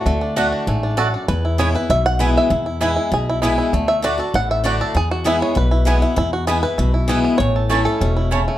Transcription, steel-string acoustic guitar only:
\new Staff \with { instrumentName = "Steel-string acoustic guitar" } { \time 4/4 \key e \mixolydian \tempo 4 = 196 << { r4 <d a d' fis'>4 r2 | r4 <e gis b e'>8 <b e'>8 r4 <e gis b e'>4 | r4 <e gis b e'>4 r4 <e gis b e'>4 | r4 <d a d' fis'>8 <d' fis'>8 r4 <d a d' fis'>4 |
r4 <e gis b e'>4 r4 <e gis b e'>8 <b e'>8 | r4 <e gis b e'>8 <b e'>8 r4 <e gis b e'>4 | r4 <e a cis' e'>8 <cis' e'>8 r2 | } \\ { d2 gis,4 fis,4 | e,2 b,2 | e,2 b,2 | d2 a,2 |
e,2 b,2 | e,2 b,2 | a,2 b,4 cis4 | } >> }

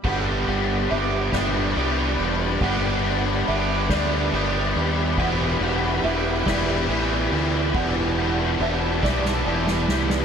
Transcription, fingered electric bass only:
\new Staff \with { instrumentName = "Fingered electric bass" } { \clef bass \time 6/8 \key g \major \tempo 4. = 47 g,,8 g,,8 g,,8 g,,8 c,8 e,,8 | g,,4 g,,8 d,8 g,,8 dis,8 | e,,8 e,,8 e,,8 e,,8 a,,8 d,8 | e,,4 e,,8 b,,8 e,,8 c,8 | }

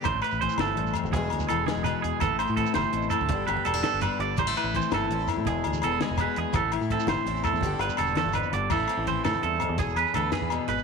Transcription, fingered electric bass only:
\new Staff \with { instrumentName = "Fingered electric bass" } { \clef bass \time 12/8 \key a \minor \tempo 4. = 111 a,,8 r16 a,,8 r16 g,,8 a,,8 r16 f,,16 e,,8 d,8 e,,8 r16 e,,8 r16 e,16 r16 | a,,8. a,8 r16 g,,16 r16 a,,8 r16 d,16 g,,8 g,,16 r16 e,,8 r16 g,,8 r16 g,,8 | a,,8 r16 a,,8 r16 g,,8 a,,8 r16 a,16 e,,8 d,8 e,,8 r16 e,,8 r16 e,16 r16 | a,,8. a,8 r16 g,,16 r16 a,,8 r16 e,16 g,,8 g,,16 r16 e,,8 r16 g,,8 r16 g,,8 |
a,,8 r16 a,,8. a,16 r16 e,8. e,16 e,,8 e,16 r16 d,8 r16 e,8 r16 gis,,8 | }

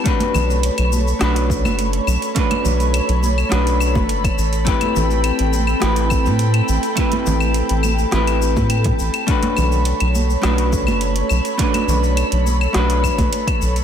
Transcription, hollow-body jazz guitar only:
\new Staff \with { instrumentName = "Hollow-body jazz guitar" } { \time 4/4 \key b \phrygian \tempo 4 = 104 <a cis' d' fis' b'>2 <a cis' d' fis' b'>2 | <a cis' d' fis' b'>2 <a cis' d' fis' b'>2 | <a c' e' g' b'>2 <a c' e' g' b'>2 | <a c' e' g' b'>2 <a c' e' g' b'>2 |
<a cis' d' fis' b'>2 <a cis' d' fis' b'>2 | <a cis' d' fis' b'>2 <a cis' d' fis' b'>2 | }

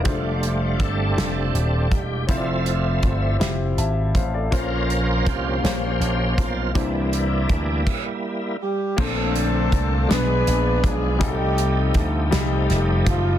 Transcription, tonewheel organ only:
<<
  \new Staff \with { instrumentName = "Tonewheel organ" } { \time 6/8 \key f \major \tempo 4. = 54 << { f'4 a'4. g'8 | f'4 r2 | bes'4 g'4. f'8 | e'2~ e'8 r8 |
<d bes c' aes' a'>4. <f b d' g' gis'>4. | <f a ees' g'>2. | } \\ { r4 <c' d'>4. r8 | a4. r4. | <des' f'>4 des'4. r8 | g2~ g8 r8 |
r2. | r2. | } >> }
  \new Staff \with { instrumentName = "Tonewheel organ" } { \time 6/8 \key f \major <g a d'>2. | <f c' e''>4. r4. | <f bes c''>2. | <e bes d'>4. r4. |
r2. | r2. | }
>>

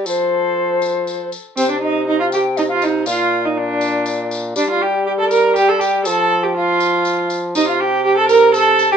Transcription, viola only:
\new Staff \with { instrumentName = "Viola" } { \time 3/4 \key c \dorian \tempo 4 = 120 a'2~ a'8 r8 | c'16 d'16 ees'8 ees'16 f'16 g'8 ees'16 f'16 ees'8 | f'8. ees'16 d'4. r8 | d'16 f'16 g'8 g'16 a'16 bes'8 g'16 a'16 g'8 |
a'8. g'16 f'4. r8 | ees'16 f'16 g'8 g'16 a'16 bes'8 a'8. g'16 | }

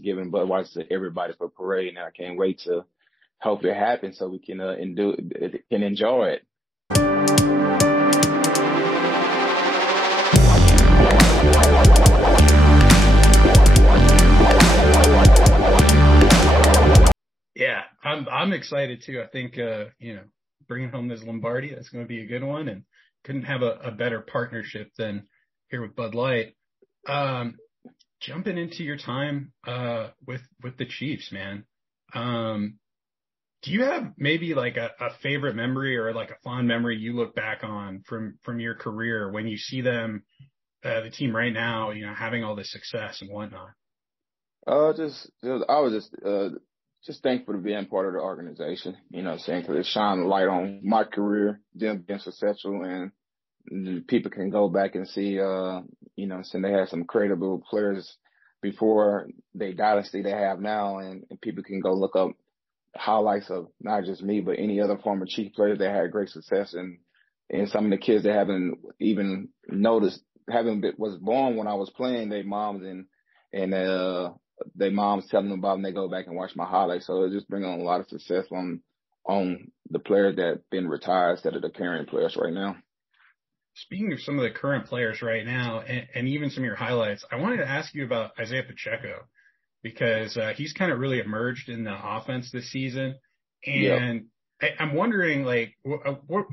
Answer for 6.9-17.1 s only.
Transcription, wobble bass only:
\new Staff \with { instrumentName = "Wobble bass" } { \clef bass \time 4/4 \key c \minor \tempo 4 = 141 r1 | r1 | g,,8 r4 aes,,4 d,4 g,,8~ | g,,16 g,,8 r2 r8 g,,8 r16 |
g,,8 r4 aes,,4 d,4 g,,8~ | g,,16 g,,8 r4 g,,8 d,4 d,8. | }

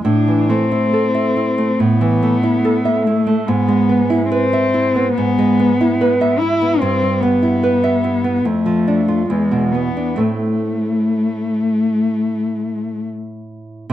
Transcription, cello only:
\new Staff \with { instrumentName = "Cello" } { \time 4/4 \key a \minor \tempo 4 = 70 d'8 c'4. b4. a8 | b4 c'4 b4. e'8 | c'8 b4. a4 gis8 b8 | a2. r4 | }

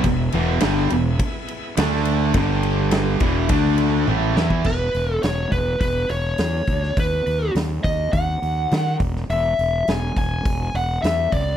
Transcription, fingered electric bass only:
\new Staff \with { instrumentName = "Fingered electric bass" } { \clef bass \time 4/4 \key b \dorian \tempo 4 = 104 e,,8 e,,8 g,,8 e,,8 r4 d,4 | g,,4. e,,8 d,4 a,,8 e,8 | e,,8 e,,8 e,,8 e,,8 e,,8 e,,8 e,8 d,8 | dis,8 dis,8 dis,8 dis,8 dis,8 dis,8 dis8 e,,8 |
e,,8 e,,8 e,,8 e,,8 e,,8 e,,8 e,8 cis,8 | }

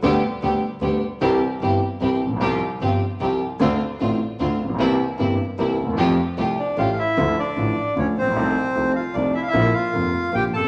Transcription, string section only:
\new Staff \with { instrumentName = "String section" } { \time 3/4 \key c \mixolydian \tempo 4 = 152 <b d' g'>8 r8 <b d' g'>8 r8 <b d' g'>8 r8 | <c' e' g'>8 r8 <c' e' g'>8 r8 <c' e' g'>8 r8 | <c' f' g'>8 r8 <c' f' g'>8 r8 <c' f' g'>8 r8 | <c' d' f'>8 r8 <c' d' f'>8 r8 <c' d' f'>8 r8 |
<bes c' e'>8 r8 <bes c' e'>8 r8 <bes c' e'>8 r8 | <a f' g'>8 r8 <a f' g'>8 r8 <a cis' g'>8 r8 | \key d \minor r2. | r2. |
r2. | }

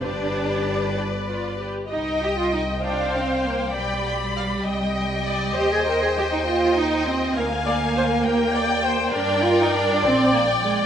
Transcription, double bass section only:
\new Staff \with { instrumentName = "Double bass section" } { \clef bass \time 6/8 \key c \minor \tempo 4. = 67 g,,2~ g,,8 r8 | c,2. | b,,4. c,4. | ees,2. |
d,4. ees,4. | \key g \phrygian g,4. bes,,4. | }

